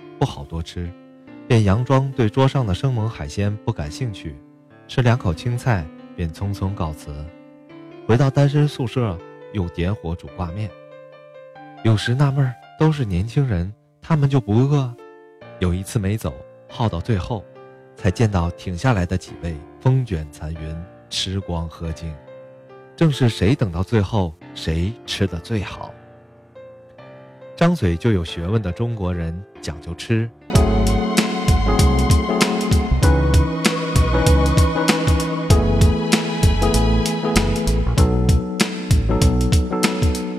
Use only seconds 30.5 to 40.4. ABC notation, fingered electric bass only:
X:1
M:4/4
L:1/16
Q:"Swing 16ths" 1/4=97
K:Bmix
V:1 name="Fingered electric bass" clef=bass
G,,,3 z3 G,,,2 ^B,,,2 z4 z B,,, | C,,3 z3 B,,,2 C,,2 z6 | F,,,3 z3 F,,,2 A,,,2 z2 F,,, z A,,, ^A,,, | B,,,3 z3 A,,,2 B,,,2 z6 |]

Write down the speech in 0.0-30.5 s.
不好多吃，便佯装对桌上的生猛海鲜不感兴趣，吃两口青菜便匆匆告辞。回到单身宿舍，又点火煮挂面。有时纳闷，都是年轻人，他们就不饿？有一次没走，耗到最后。才见到挺下来的几位，风卷残云，吃光喝尽。正是谁等到最后，谁吃的最好。张嘴就有学问的中国人讲究吃，